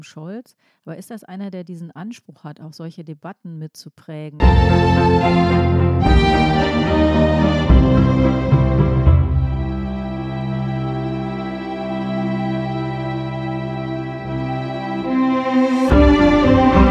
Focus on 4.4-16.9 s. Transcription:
Already playing: F3 F4
4.40 F1 F2 F3 C4 A4 A5, taiko
4.69 F3 C4
4.96 F3 C4
5.23 F1 F2 F3 C4 F4 F5
5.50 F3 C4
5.79 F3 C4
6.03 D#2 G3 D#4 G4 G5, taiko
6.33 G3 D#4
6.59 G3 D4 D#4 D5
6.86 D#2 G3 D#4 D#5
7.14 G3 D#4
7.40 G3 D4 D#4 D5
7.68 C2 C3 G3 C4 E4 C5, taiko
7.97 G3 E4, taiko low-mid
8.23 G3 E4
8.51 C2 G3 E4, taiko mid
8.78 G3 E4, taiko mid
9.06 G3 E4, taiko low
9.33 C2 G3 E4 E5 G5
14.26 C2 G3 E4 E5 G5, reverse cymbal
15.08 C4 C5
15.90 F2 G3 D4 G4 D5, taiko, impact
16.19 F2 F4
16.45 F2 C4 C5, taiko low-mid
16.72 F2 G3, taiko

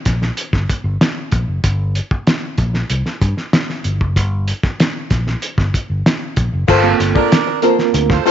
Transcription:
0.05 A#1, kick, snare, closed hi-hat
0.22 snare
0.37 closed hi-hat
0.53 G1, kick, snare
0.69 kick, closed hi-hat
0.84 G1
1.01 snare, closed hi-hat
1.31 A#1, kick, closed hi-hat
1.48 F#1
1.64 G1, kick, closed hi-hat
1.95 closed hi-hat
2.11 kick
2.27 snare, closed hi-hat
2.58 A#1, kick, closed hi-hat
2.74 snare
2.90 C2, closed hi-hat
3.06 snare
3.21 G2, kick, closed hi-hat
3.37 snare
3.53 snare, closed hi-hat
3.70 snare
3.84 G1, closed hi-hat
4.01 F#1, kick
4.16 G1, kick, closed hi-hat
4.48 closed hi-hat
4.63 kick, snare
4.80 snare, closed hi-hat
5.10 A#1, kick, snare, closed hi-hat
5.27 snare
5.42 closed hi-hat
5.58 G1, kick, snare
5.74 kick, closed hi-hat
5.90 G1
6.06 snare, closed hi-hat
6.36 A#1, kick, closed hi-hat
6.53 F#1
6.68 G1 A#3 F4 A4 C5, kick, crash
6.84 A#3 C4 F4 A4
7.00 G1, muted hollow-body jazz guitar stroke, closed hi-hat
7.15 A#3 D4 F4 A4 A#4 D5, kick
7.32 snare, closed hi-hat
7.47 muted hollow-body jazz guitar stroke
7.62 A#3 C4 F4 A4 A#4 C5, closed hi-hat
7.78 muted hollow-body jazz guitar stroke, snare
7.94 D2, muted hollow-body jazz guitar stroke, closed hi-hat
8.10 F4 A4 C5, muted hollow-body jazz guitar stroke, kick, snare
8.25 A#3 F4 A4 C5, open hi-hat

